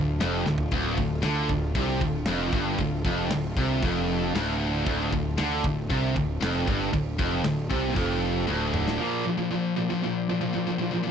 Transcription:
Already playing: picked electric bass D1, distorted electric guitar D2, string section D3 A3 D4 F4
0.20 picked electric bass F1, distorted electric guitar F2, snare, crash
0.45 picked electric bass D1, distorted electric guitar D2, snare
0.58 floor tom
0.71 picked electric bass D1, distorted electric guitar D2, string section C4, kick, crash
0.97 picked electric bass D1, distorted electric guitar D2, kick, crash
1.22 picked electric bass D2, distorted electric guitar D3, snare, crash
1.49 picked electric bass D1, distorted electric guitar D2, kick, crash
1.75 picked electric bass C2, distorted electric guitar C3, kick, crash
2.01 picked electric bass D1, distorted electric guitar D2, kick, crash
2.26 picked electric bass F1, distorted electric guitar F2, snare, crash
2.52 picked electric bass G1, distorted electric guitar G2, kick, crash
2.78 picked electric bass D1, distorted electric guitar D2, kick, crash
3.04 picked electric bass F1, distorted electric guitar F2, kick, crash
3.30 picked electric bass D1, distorted electric guitar D2, snare, crash
3.56 picked electric bass C2, distorted electric guitar C3, kick, crash
3.83 picked electric bass F1, distorted electric guitar F2, kick, crash
4.09 crash
4.34 picked electric bass D1, distorted electric guitar D2, snare, crash
4.61 crash
4.86 picked electric bass D1, distorted electric guitar D2, kick, crash
5.12 picked electric bass D1, distorted electric guitar D2, kick, crash
5.38 picked electric bass D2, distorted electric guitar D3, snare, crash
5.63 picked electric bass D1, distorted electric guitar D2, kick, crash
5.90 picked electric bass C2, distorted electric guitar C3, kick, crash
6.15 picked electric bass D1, distorted electric guitar D2, kick, crash
6.41 picked electric bass F1, distorted electric guitar F2, snare, crash
6.67 picked electric bass G1, distorted electric guitar G2, kick, crash
6.93 picked electric bass D1, distorted electric guitar D2, kick, crash
7.18 picked electric bass F1, distorted electric guitar F2, kick, crash
7.44 picked electric bass D1, distorted electric guitar D2, snare, crash
7.69 picked electric bass C2, distorted electric guitar C3, kick, crash
7.96 picked electric bass F1, distorted electric guitar F2, kick, crash
8.22 crash
8.47 picked electric bass D1, distorted electric guitar D2, high tom
8.74 mid tom
8.88 snare
8.99 distorted electric guitar A#2 F3 A#3, string section A#3 F4 C5 D5
9.25 distorted electric guitar A#2 F3
9.37 distorted electric guitar A#2 F3
9.51 distorted electric guitar A#2 F3
9.76 distorted electric guitar A#2 F3
9.90 distorted electric guitar A#2 F3
10.03 distorted electric guitar A#2 F3
10.29 distorted electric guitar A#2 F3
10.41 distorted electric guitar A#2 F3
10.53 distorted electric guitar A#2 F3
10.67 distorted electric guitar A#2 F3
10.78 distorted electric guitar A#2 F3
10.91 distorted electric guitar A#2 F3
11.03 distorted electric guitar A#2 F3

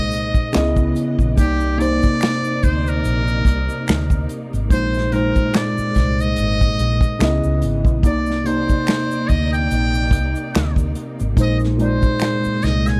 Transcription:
Already playing: fingered electric bass C2, tine electric piano A#2 G#3 D#4 C5, string section C3 G#3 A#3 D#5, muted trumpet D#5
0.11 closed hi-hat, shaker
0.34 kick, shaker
0.52 fingered electric bass C#2, tine electric piano C#3 B3 E4, string section C#3 E3 B3, finger snap, snare, closed hi-hat, shaker
0.58 tine electric piano D#5
0.76 kick, shaker
0.96 closed hi-hat, shaker
1.19 fingered electric bass A#1, kick, shaker
1.36 fingered electric bass C2, tine electric piano C3 A#3 D#4, string section C3 A#3 D#4 D5, muted trumpet G4, kick, closed hi-hat, shaker
1.41 tine electric piano D5
1.60 shaker
1.76 tine electric piano C3 A#3 D#4, muted trumpet D5
1.80 tine electric piano C5, closed hi-hat
2.02 muted fingered electric bass stroke, kick, closed hi-hat, shaker
2.21 finger snap, closed hi-hat, shaker
2.23 finger snap, snare
2.44 shaker
2.63 fingered electric bass D2, muted trumpet C5, kick, closed hi-hat, shaker
2.87 muted trumpet A#4, shaker
3.05 fingered electric bass A#1, closed hi-hat, shaker
3.28 shaker
3.45 fingered electric bass C2, kick, closed hi-hat, shaker
3.69 closed hi-hat, shaker
3.88 fingered electric bass D2, finger snap, snare, closed hi-hat, shaker
4.10 kick, shaker
4.29 closed hi-hat, shaker
4.53 fingered electric bass G#1, closed hi-hat, shaker
4.69 fingered electric bass A#1, tine electric piano A#2 G#3 D#4, string section G#3, muted trumpet C5, kick, closed hi-hat, shaker
4.74 tine electric piano C5
4.94 snare, shaker
5.11 tine electric piano A#2 G#3 D#4, muted trumpet A#4, closed hi-hat
5.16 tine electric piano C5
5.36 kick, closed hi-hat, shaker
5.53 muted trumpet D5, finger snap, snare, closed hi-hat, shaker
5.78 muted fingered electric bass stroke, shaker
5.94 fingered electric bass C2, kick, snare, closed hi-hat, shaker
6.18 muted trumpet D#5, closed hi-hat, shaker
6.36 fingered electric bass G#1, closed hi-hat, shaker
6.61 kick, shaker
6.79 fingered electric bass A#1, closed hi-hat, shaker
7.01 kick, shaker
7.19 fingered electric bass C#2, tine electric piano C#3 B3 E4, string section C#3 E3 B3, finger snap, snare, closed hi-hat, shaker
7.24 tine electric piano D#5
7.44 fingered electric bass C#2, shaker
7.62 fingered electric bass G#1, closed hi-hat, shaker
7.85 fingered electric bass A#1, kick, shaker
8.01 fingered electric bass C2, string section C3 A#3 D#4 D5, tine electric piano C3 A#3, muted trumpet D5, kick, closed hi-hat, shaker
8.06 tine electric piano D#4 D5
8.26 shaker
8.30 snare
8.44 tine electric piano C3 A#3 D#4, muted trumpet C5, closed hi-hat
8.49 tine electric piano D5
8.69 muted fingered electric bass stroke, kick, shaker
8.87 finger snap, snare, closed hi-hat, shaker
9.11 shaker
9.28 fingered electric bass D2, muted trumpet D#5, kick, closed hi-hat, shaker
9.53 muted trumpet G5, closed hi-hat, shaker
9.71 fingered electric bass A#1, closed hi-hat, shaker
9.94 shaker
10.11 fingered electric bass C2, kick, closed hi-hat, shaker
10.35 closed hi-hat, shaker
10.55 fingered electric bass D2, finger snap, snare, closed hi-hat, shaker
10.76 kick, shaker
10.95 closed hi-hat, shaker
11.20 fingered electric bass G#1, closed hi-hat, shaker
11.35 fingered electric bass A#1, tine electric piano A#2 G#3 D#4, string section G#3, kick, closed hi-hat, shaker
11.40 tine electric piano C5, muted trumpet D#5
11.60 snare, shaker
11.77 tine electric piano A#2 G#3 D#4, closed hi-hat
11.81 muted trumpet C5, tine electric piano D5
12.02 kick, shaker
12.20 finger snap, closed hi-hat, shaker
12.22 finger snap, snare
12.44 muted fingered electric bass stroke, shaker
12.62 fingered electric bass C2, muted trumpet D#5, snare, closed hi-hat, shaker
12.87 muted trumpet G#5, snare, shaker

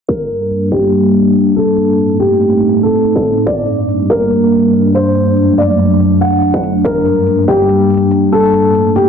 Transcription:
0.09 ambient pad G2 G3 A#3 D4, grand piano A#4, kick, closed hi-hat
0.30 closed hi-hat
0.51 closed hi-hat
0.72 grand piano G4, kick, closed hi-hat
0.93 closed hi-hat
1.14 closed hi-hat
1.18 closed hi-hat
1.21 closed hi-hat
1.35 closed hi-hat
1.56 grand piano A4, closed hi-hat
1.77 ambient pad A2 A3 C4 D#4, closed hi-hat
1.99 closed hi-hat
2.20 grand piano G4, closed hi-hat
2.41 closed hi-hat
2.62 closed hi-hat
2.83 grand piano A4, closed hi-hat
2.87 closed hi-hat
2.90 closed hi-hat
3.04 closed hi-hat
3.16 kick
3.25 closed hi-hat
3.46 ambient pad G2 G3 A#3 D4, grand piano D5, kick, closed hi-hat
3.68 closed hi-hat
3.89 closed hi-hat
4.10 grand piano A#4, kick, closed hi-hat
4.31 closed hi-hat
4.52 closed hi-hat
4.56 closed hi-hat
4.59 closed hi-hat
4.73 closed hi-hat
4.94 grand piano C5, closed hi-hat
5.15 ambient pad F#2 F#3 A3, closed hi-hat
5.37 closed hi-hat
5.58 grand piano D5, closed hi-hat
5.79 closed hi-hat
6.00 closed hi-hat
6.21 grand piano F#5, closed hi-hat
6.25 closed hi-hat
6.28 closed hi-hat
6.42 closed hi-hat
6.54 kick
6.63 closed hi-hat
6.85 ambient pad G2 G3 A#3, grand piano A#4, kick, closed hi-hat
7.06 closed hi-hat
7.27 closed hi-hat
7.48 grand piano G4, kick, closed hi-hat
7.69 closed hi-hat
7.90 closed hi-hat
7.94 closed hi-hat
7.97 closed hi-hat
8.11 closed hi-hat
8.32 grand piano A4, closed hi-hat
8.54 ambient pad A2 A3 C4 D#4, closed hi-hat
8.75 closed hi-hat
8.96 grand piano G4, closed hi-hat

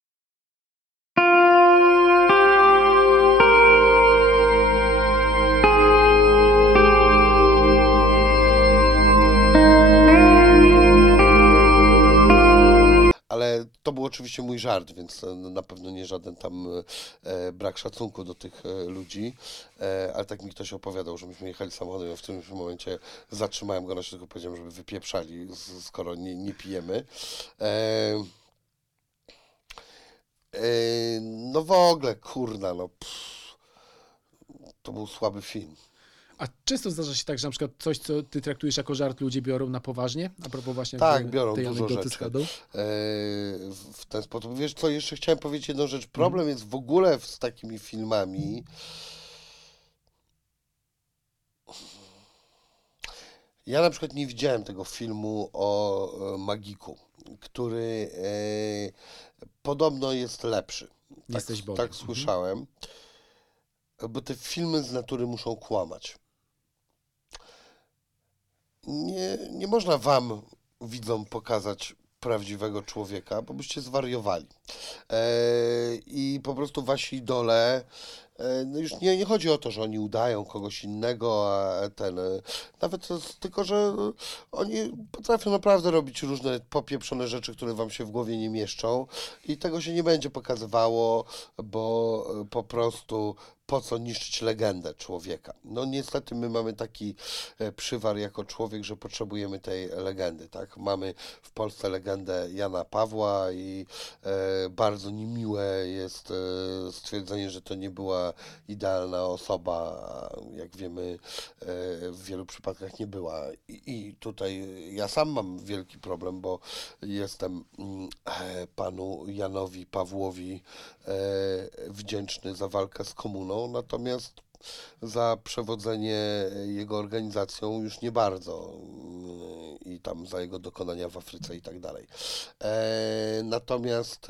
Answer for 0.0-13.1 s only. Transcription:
1.16 sub bass G#1, pedal steel guitar F4, synth texture C5 C6
1.21 ambient pad G#3
1.47 ambient pad D#4
2.29 pedal steel guitar G4
2.37 ambient pad C5
2.59 ambient pad G5
2.86 ambient pad A#4
3.40 pedal steel guitar A#4
5.64 pedal steel guitar G#4
6.75 pedal steel guitar G4
9.55 pedal steel guitar D#4
10.08 pedal steel guitar F4
11.19 pedal steel guitar G4
12.30 pedal steel guitar F4

